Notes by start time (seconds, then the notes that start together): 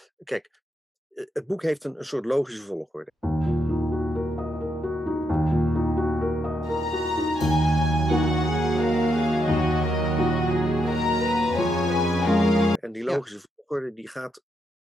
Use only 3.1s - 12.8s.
3.23 D#2
3.46 A#2
3.69 D#4
3.92 F#4
4.15 A#4
4.38 D#5
4.61 A#4
4.83 F#4
5.06 D#4
5.29 D#2
5.52 A#2
5.75 D#4
5.97 F#4
6.21 A#4
6.44 D#5
6.67 A#4 A#5
6.93 F#4
7.17 D#4
7.40 D#2 D#3 F#3 F#4 G#5, triangle
7.75 D#4
8.09 A#3 D#4 F#4 F#5
8.43 G#4 A#5
8.77 A#4 D#5 F5
9.15 G#4
9.47 D#2 D#3 F#4 D#5
9.82 D#4 A#4
10.17 A#2 D#4 F#4
10.52 G#4 A#5
10.86 A#4 D#5 A#5
11.22 B4
11.56 F2 F3 C#4 G#4 C#5 G#5
11.90 C#4 B4
12.25 G#3 C#4 F4 G#4 A#4 F5
12.61 G#4 C#6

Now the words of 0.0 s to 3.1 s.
Kijk, eh, het boek heeft een, een soort logische volgorde.